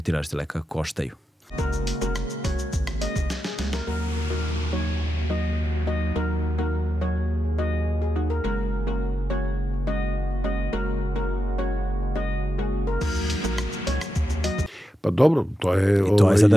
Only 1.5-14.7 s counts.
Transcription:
Already playing: ambient pad C#3 G#3 A#3 F#4
1.58 analog synth bass F#1, synth pluck G#3 A#3 C#4 F#4, steel pan A#4, kick, shaker
1.73 shaker
1.87 closed hi-hat, shaker
2.01 analog synth bass F1, synth pluck G#3 A#3 C#4 F#4, steel pan A#4, high bongo, shaker
2.16 cross-stick, shaker
2.30 shaker
2.44 analog synth bass F#1, synth pluck G#3 A#3 C#4 F#4, steel pan C#5, kick, closed hi-hat, high bongo, low bongo, shaker
2.59 shaker
2.73 analog synth bass G#1, kick, shaker
2.87 cross-stick, high bongo, shaker
3.01 synth pluck G#3 A#3 C#4 F#4, steel pan D#5, closed hi-hat, shaker
3.16 analog synth bass F#1, kick, high bongo, shaker
3.30 snare, shaker
3.44 steel pan G#4, snare, shaker
3.58 analog synth bass C#2, synth pluck G#3 A#3 C#4 F#4, snare, closed hi-hat, low bongo, shaker
3.73 steel pan A#4, snare, shaker
3.87 analog synth bass D#2, ambient pad D#3 F#3 A#3 F#4, synth pluck F#3 A#3 D#4 F#4, steel pan A#4, downlifter
4.30 synth pluck F#3 A#3 D#4 F#4, steel pan A#4
4.72 synth pluck F#3 A#3 D#4 F#4, steel pan C#5
5.30 synth pluck F#3 A#3 D#4 F#4, steel pan D#5
5.87 synth pluck F#3 A#3 D#4 F#4, steel pan D#5
6.15 analog synth bass D#2, synth pluck F#3 A#3 D#4 F#4, ambient pad G#4, steel pan A#4
6.58 synth pluck F#3 A#3 D#4 F#4, steel pan A#4
7.01 synth pluck F#3 A#3 D#4 F#4, steel pan C#5
7.58 synth pluck F#3 A#3 D#4 F#4, steel pan D#5
8.02 steel pan G#4
8.15 synth pluck F#3 A#3 D#4 F#4
8.30 steel pan A#4
8.44 analog synth bass F#1, ambient pad C#3 G#3 F#4, synth pluck G#3 A#3 C#4 F#4, steel pan A#4
8.87 synth pluck G#3 A#3 C#4 F#4, steel pan A#4
9.30 synth pluck G#3 A#3 C#4 F#4, steel pan C#5
9.87 synth pluck G#3 A#3 C#4 F#4, steel pan D#5
10.44 synth pluck G#3 A#3 C#4 F#4, steel pan D#5
10.73 analog synth bass F#1, synth pluck G#3 A#3 C#4 F#4, steel pan A#4
11.15 synth pluck G#3 A#3 C#4 F#4, steel pan A#4
11.58 synth pluck G#3 A#3 C#4 F#4, steel pan C#5
12.16 synth pluck G#3 A#3 C#4 F#4, steel pan D#5
12.58 synth pluck G#3 A#3 C#4 F#4, steel pan G#4
12.87 steel pan A#4
13.01 analog synth bass D#2, ambient pad D#3 F#3 A#3 F#4, synth pluck F#3 A#3 D#4 F#4, steel pan A#4, kick, crash, downlifter, shaker
13.15 shaker
13.30 closed hi-hat, shaker
13.44 analog synth bass A#1, synth pluck F#3 A#3 D#4 F#4, steel pan A#4, high bongo, shaker
13.58 cross-stick, shaker
13.73 shaker
13.87 analog synth bass C#2, synth pluck F#3 A#3 D#4 F#4, steel pan C#5, closed hi-hat, high bongo, shaker
14.01 cross-stick, shaker
14.15 analog synth bass D#2, kick, shaker
14.30 high bongo, shaker
14.44 synth pluck F#3 A#3 D#4 F#4, steel pan D#5, closed hi-hat, shaker
14.58 analog synth bass C#2, kick, high bongo, shaker

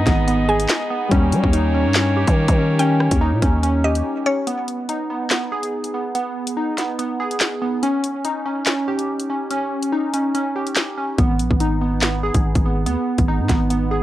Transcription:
Already playing: harp G#3 B3 D#4, french horn section B3 D#4 G#4 D#5, synth keys D#4, synth pluck D#5
0.07 808-style bass G#1, synth keys B3, kick, snare, closed hi-hat
0.27 synth keys B3, closed hi-hat
0.48 synth keys G#4, synth pluck G#5
0.60 closed hi-hat
0.69 snare, clap, closed hi-hat
0.90 synth keys B3
1.08 808-style bass D#2, harp G3 C#4, french horn section A#3 G4 C#5, synth keys C#4, kick, closed hi-hat
1.14 harp D#4
1.32 808-style bass G3, closed hi-hat
1.44 808-style bass D#2, kick
1.53 synth keys D#4, closed hi-hat
1.74 synth keys C#4
1.85 808-style bass G2
1.95 synth keys C#4, snare, clap, closed hi-hat
2.17 synth keys G4
2.27 808-style bass D#3, kick, closed hi-hat
2.48 808-style bass D#3, kick, closed hi-hat
2.58 synth keys C#4
2.79 synth keys C#4, synth pluck G5, closed hi-hat
3.00 cross-stick
3.11 808-style bass D#2, kick, closed hi-hat
3.21 synth keys D#4
3.32 808-style bass A#2
3.42 808-style bass D#2, synth keys C#4, kick, closed hi-hat
3.63 synth keys C#4, closed hi-hat
3.84 synth keys G4, synth pluck D#5
3.95 closed hi-hat
4.26 synth keys C#4, synth pluck C#5
4.47 synth keys B3, closed hi-hat
4.68 closed hi-hat
4.89 synth keys D#4, closed hi-hat
5.10 synth keys B3
5.30 synth keys B3, snare, clap, closed hi-hat
5.52 synth keys G#4
5.63 closed hi-hat
5.84 closed hi-hat
5.94 synth keys B3
6.15 synth keys B3, closed hi-hat
6.47 closed hi-hat
6.57 synth keys D#4
6.78 synth keys B3, snare, closed hi-hat
6.99 synth keys B3, closed hi-hat
7.20 synth keys G#4
7.31 closed hi-hat
7.40 snare, clap, closed hi-hat
7.62 synth keys B3
7.83 synth keys C#4, closed hi-hat
8.04 closed hi-hat
8.25 synth keys D#4, closed hi-hat
8.46 synth keys C#4
8.66 synth keys C#4, snare, clap, closed hi-hat
8.88 synth keys G4
8.99 closed hi-hat
9.20 closed hi-hat
9.30 synth keys C#4
9.51 synth keys C#4, closed hi-hat
9.83 closed hi-hat
9.92 synth keys D#4
10.14 synth keys C#4, closed hi-hat
10.35 synth keys C#4, closed hi-hat
10.56 synth keys G4
10.67 closed hi-hat
10.76 snare, clap, closed hi-hat
10.98 synth keys C#4
11.18 808-style bass G#1, synth keys B3, kick, closed hi-hat
11.39 808-style bass A#1, closed hi-hat
11.51 808-style bass G#1, kick
11.60 synth keys D#4, closed hi-hat
11.81 synth keys B3
12.02 synth keys B3, snare, clap, closed hi-hat
12.23 synth keys G#4
12.34 808-style bass G#1, kick, closed hi-hat
12.55 808-style bass G#1, kick, closed hi-hat
12.65 synth keys B3
12.86 808-style bass D#2, synth keys B3, closed hi-hat
13.18 808-style bass G#1, kick, closed hi-hat
13.28 synth keys D#4
13.39 808-style bass G#2
13.49 808-style bass G#1, synth keys B3, kick, snare, closed hi-hat
13.70 synth keys B3, closed hi-hat
13.91 synth keys G#4

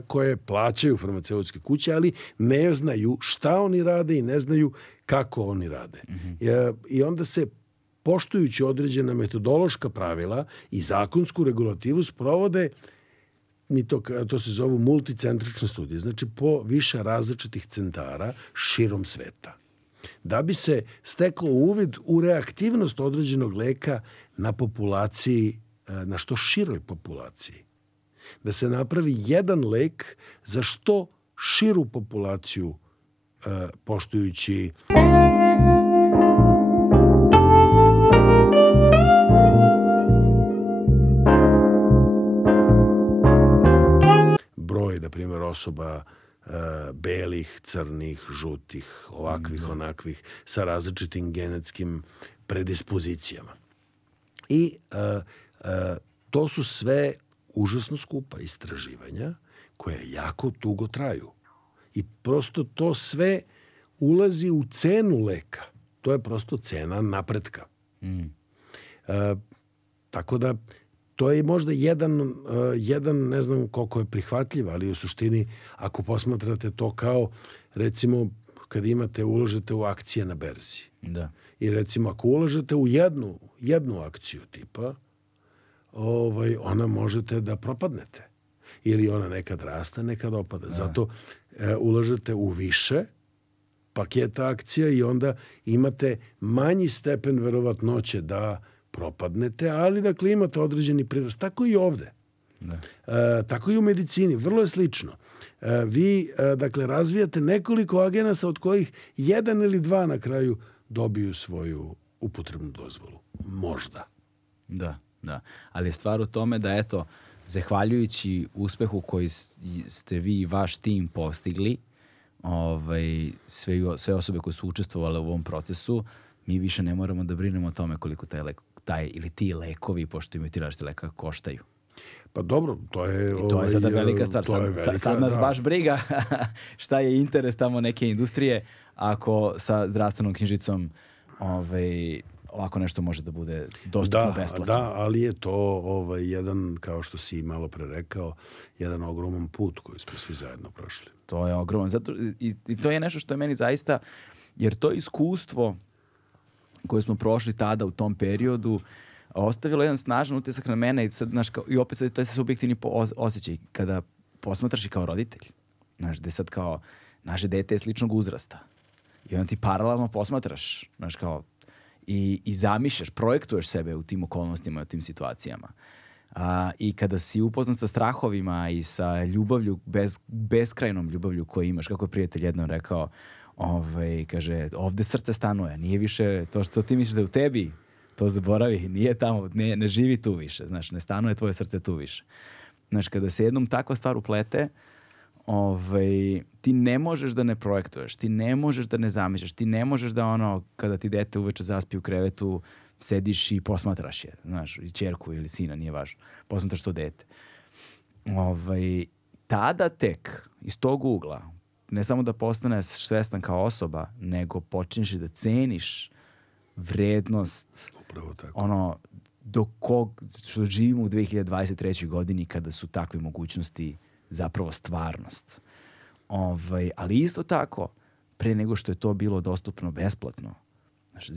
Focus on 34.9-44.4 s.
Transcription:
34.94 fingered electric bass C#2, tine electric piano G#3 C4 C#4 D#4 F4, clean electric guitar F4
35.59 fingered electric bass C2
36.13 tine electric piano G#3 C4 C#4 D#4 E4, muted fingered electric bass stroke
36.21 tine electric piano F4
36.38 fingered electric bass A#1
36.77 muted fingered electric bass stroke
36.91 fingered electric bass C2, tine electric piano G#3 C4 C#4 D#4 G4
37.31 fingered electric bass F1, tine electric piano A3 C4 D4 D#4 G4, clean electric guitar A4
37.72 fingered electric bass A1
38.10 fingered electric bass A#1, tine electric piano G#3 C4 D4 F4 G4, clean electric guitar A#4
38.52 clean electric guitar D5
38.74 fingered electric bass C2
38.93 clean electric guitar F5
39.29 fingered electric bass A#1, tine electric piano G#3 C4 D4 F4 A4
39.38 tine electric piano A#4
39.53 fingered electric bass A#2
40.09 fingered electric bass A#1
40.87 fingered electric bass C2
41.26 fingered electric bass C#2, tine electric piano G#3 C#4 D#4 F4 C5
41.84 clean electric guitar D#5
41.90 fingered electric bass C2
42.45 tine electric piano G#3 C#4 D#4 F4 C5, muted fingered electric bass stroke
42.69 fingered electric bass A#1
43.08 muted fingered electric bass stroke
43.24 fingered electric bass C2, tine electric piano G#3 C#4 D#4 F4 C#5
43.64 fingered electric bass D#2, tine electric piano A#3 C#4 F4 G4 C5
43.87 fingered electric bass D#2
44.03 fingered electric bass D#3, clean electric guitar G#4

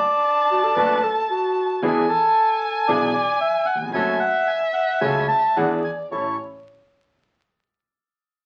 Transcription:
Already playing: bandoneon D5, violin A5
0.51 clarinet F#4
0.64 clarinet A4
0.76 upright bass F#1, grand piano F#2 F#3 A3 D4 A4, bandoneon D4 F#4 A4, clarinet B4
1.04 clarinet A4
1.30 clarinet F#4
1.82 upright bass E2, grand piano E2 E3 B3 D4 G#4, bandoneon D4 E4 G#4, violin G#5
2.08 bandoneon A4
2.88 grand piano B1 B2 E3 B3 D4 G#4, upright bass B1, bandoneon D4 E4 G#4 D5
3.14 bandoneon D5
3.41 bandoneon E5
3.66 bandoneon F#5
3.75 grand piano D#2
3.82 grand piano E2
3.89 grand piano F2
3.93 upright bass F#1, grand piano F#2 F#3 A3 C#4 A4, bandoneon C#4 F#4 A4 G#5, violin E5
4.20 bandoneon F#5
4.48 bandoneon G#5
4.74 bandoneon F#5
5.01 grand piano C#2 C#3 F#3 A3 C#4 A4, upright bass C#2, bandoneon C#4 F#4 A4 G#5
5.28 bandoneon A5
5.57 grand piano E2 E3 B3 D4 G#4, upright bass E2, bandoneon D4 E4 G#4 F#5, violin D5
5.84 bandoneon G#5
6.11 grand piano A1 C#4 E4 A4, upright bass A1, bandoneon C#4 E4 A4 C#6, clarinet E4, violin C#5

